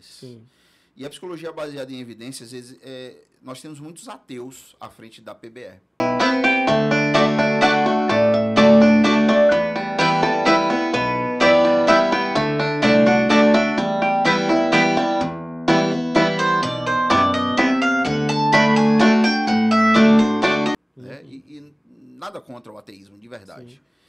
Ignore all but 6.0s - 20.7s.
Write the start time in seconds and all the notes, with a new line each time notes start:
Already playing: B1 B2 E4 G4 B4
6.20 B3 C4 E4 B4 G5
6.44 G4 G5
6.67 D2 D3 A3 E5
6.91 D4
7.14 D3 A3 D4 F#4 D5 A5
7.39 D4 E5
7.61 D3 A3 D4 F#4 D5 F#5 A5
7.86 A3 D4 F#4
8.09 A1 A2 A3 D5
8.34 E5
8.56 D3 A3 D4 F#4 D5 A5
8.80 D4 F#4
9.04 D3 A3 D4 F#4 D5 A5
9.28 A3 D4 F#4 D5
9.51 E2 B3 B4
9.76 G3
9.98 E3 G3 B3 E4 G4 B4 G5
10.22 G3 B3 E4 A4
10.45 E3 G3 B3 E4 B4 G5
10.70 B3 E4
10.93 B1 B2 B3 B4
11.40 F#2 E3 B3 E4 G4 B4 D5 G5
11.65 G3
11.87 E2 E3 G3 B3 E4 B4 E5 G5
12.12 B3 G5
12.35 D2 D3 A3 E5
12.59 D4
12.82 C2 D3 A3 D4 F#4 D5 A5
13.06 D4 F#4 F#5
13.29 D2 D3 A3 D4 F#4 D5 A5
13.54 D4 F#4 E5
13.77 E2 G3
14.02 G4
14.25 E3 G3 B3 E4 B4 G5
14.49 B3 E4
14.72 E3 G3 B3 E4 G4 B4 G5
14.97 G3 B3 E4
15.20 E2
15.68 E3 G3 B3 E4
15.92 B3 E4
16.15 E3 G3 B3 E4 B4
16.39 C5
16.62 B1 B2 D5
16.86 C5
17.10 F#2 B2 G3 B3 E4 D5
17.34 D#5
17.57 E2 C3 G3 B3 E4 E5
17.82 F5
18.05 D2 D3 F#5
18.29 A5
18.52 D3 A3 D4 F#4 B5
18.76 G#5
18.99 D3 A3 D4 F#4 A5
19.24 D4 F#4 G5
19.47 A1 A2 F#5
19.71 E5
19.94 D3 A3 D4 F#4 D5
20.19 D4 F#4 C5
20.42 D3 A3 D4 F#4 D5
20.66 D4 F#4 D#5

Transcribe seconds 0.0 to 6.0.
Sim. E a psicologia baseada em evidências, é, nós temos muitos ateus à frente da PBE.